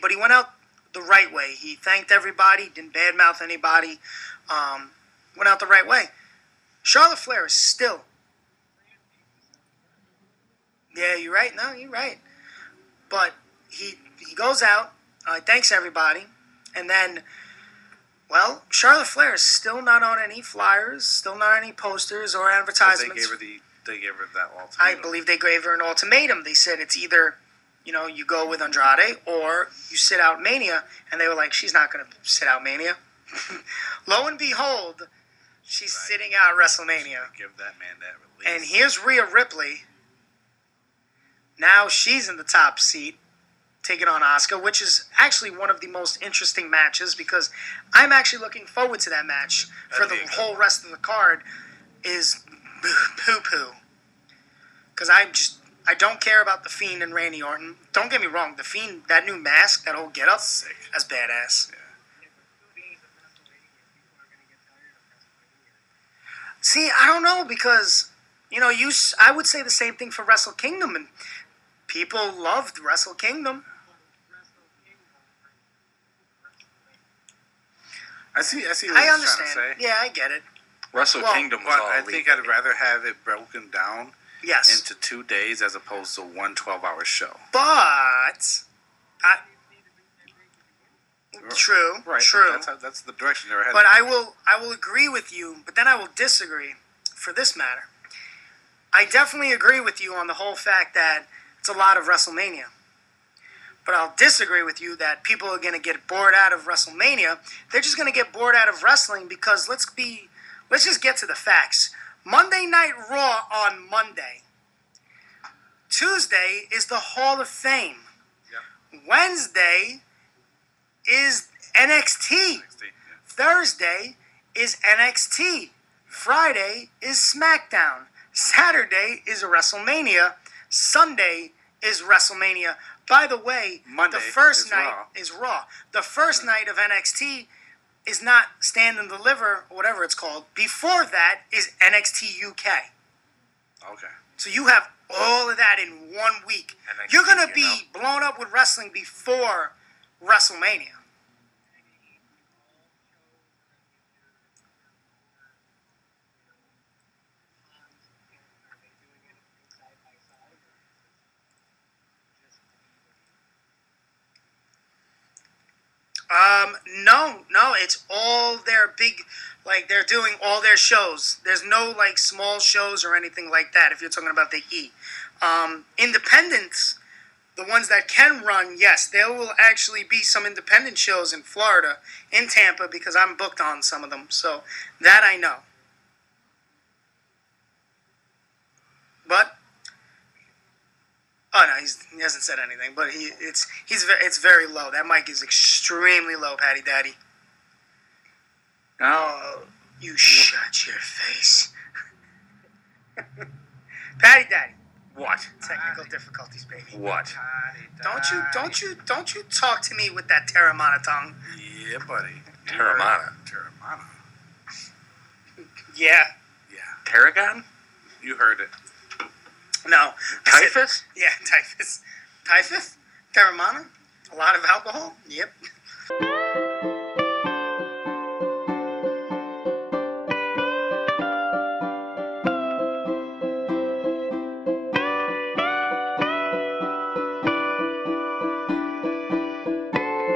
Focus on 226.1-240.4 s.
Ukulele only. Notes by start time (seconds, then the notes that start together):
226.20 E4 G4 A4 C5
226.55 E4 G4 C5
226.82 E4 G4 A4 C5
227.16 E4 G4 C5
227.44 D4 F#4 A4 C5
227.79 D4 F#4 C5
228.06 D4 F#4 A4 C5
228.40 D4 F#4 C5
228.67 D4 F#4 A4 C5
229.03 D4 F#4 C5
229.30 D4 F#4 A4 C5
229.65 D4 F#4 C5
229.92 D4 G4 C5 D5
230.27 D4 G4 D5
230.55 D4 G4 C5 D5
230.91 D4 G4 D5
231.18 D4 G4 B4 D5
231.53 D4 G4 D5
231.81 D4 G4 B4 D5
232.17 D4 G4 D5
232.44 C4 E4 G4 C5
232.79 C4 E4 C5
233.05 C4 E4 G4 C5
233.41 C4 E4 C5
233.68 C4 E4 G4 C5
234.04 C4 E4 C5
234.31 C4 E4 G4 C5
234.66 C4 E4 C5
234.93 D4 F#4 G4 B4
235.28 D4 F#4 B4
235.55 D4 F#4 G4 B4
235.91 D4 F#4 B4
236.17 D4 F#4 G4 B4
236.53 D4 F#4 B4
236.81 D4 F#4 G4 B4
237.16 D4 F#4 B4
237.43 D4 E4 G4 B4
237.79 D4 E4 B4
238.05 D4 E4 G4 B4
238.41 D4 E4 B4
238.69 D4 E4 G4 B4
239.03 D4 E4 B4
239.30 D4 E4 G4 B4
239.66 D4 E4 B4
239.93 D4 F#4 A4 C5
240.28 D4 F#4 C5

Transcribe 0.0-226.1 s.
But he went out the right way. He thanked everybody, didn't badmouth anybody, um, went out the right way. Charlotte Flair is still. Yeah, you're right. No, you're right. But he he goes out, uh, thanks everybody, and then, well, Charlotte Flair is still not on any flyers, still not on any posters or advertisements. They gave her the. They gave her that ultimatum. I believe they gave her an ultimatum. They said it's either, you know, you go with Andrade or you sit out Mania. And they were like, she's not going to sit out Mania. Lo and behold, she's sitting out WrestleMania. Give that man that release. And here's Rhea Ripley. Now she's in the top seat, taking on Asuka, which is actually one of the most interesting matches because I'm actually looking forward to that match for the whole rest of the card. Is poo poo because I just I don't care about the Fiend and Randy Orton. Don't get me wrong, the Fiend that new mask, that whole get up, that's badass. See, I don't know because you know you. I would say the same thing for Wrestle Kingdom, and people loved Wrestle Kingdom. I see. I see. What I understand. Trying to say. Yeah, I get it. Wrestle Well, Kingdom was But all I elite. think I'd rather have it broken down Yes. into two days as opposed to one 12 hour show. But I, true, Right. true. That's, how, that's the direction they're heading. But I will I will agree with you, but then I will disagree for this matter. I definitely agree with you on the whole fact that it's a lot of WrestleMania. But I'll disagree with you that people are going to get bored out of WrestleMania. They're just going to get bored out of wrestling because let's be, let's just get to the facts. Monday Night Raw on Monday. Tuesday is the Hall of Fame. Wednesday is NXT. Thursday is NXT. Friday is SmackDown. Saturday is WrestleMania. Sunday is WrestleMania. By the way, Monday the first is night Raw. is Raw. The first mm-hmm. night of NXT is not Stand and Deliver, or whatever it's called. Before that is NXT UK. Okay. So you have all of that in one week. NXT, You're gonna you be blown up with wrestling before WrestleMania. Um, no, no, it's all their big, like they're doing all their shows. There's no like small shows or anything like that. If you're talking about the E, um, independents, the ones that can run, yes, there will actually be some independent shows in Florida, in Tampa, because I'm booked on some of them. So that I know. But oh no, he's, he hasn't said anything. But he it's he's it's very low. That mic is extremely low, Patty Daddy. Oh, you shut your face, Patty Daddy. What? Technical difficulties, baby. What? Don't you don't you don't you talk to me with that Terramana tongue? Yeah, buddy. Terramana. Terramana. Yeah. Yeah. Tarragon? You heard it. No. Typhus? Yeah, typhus. Typhus? Terramana? A lot of alcohol? Yep.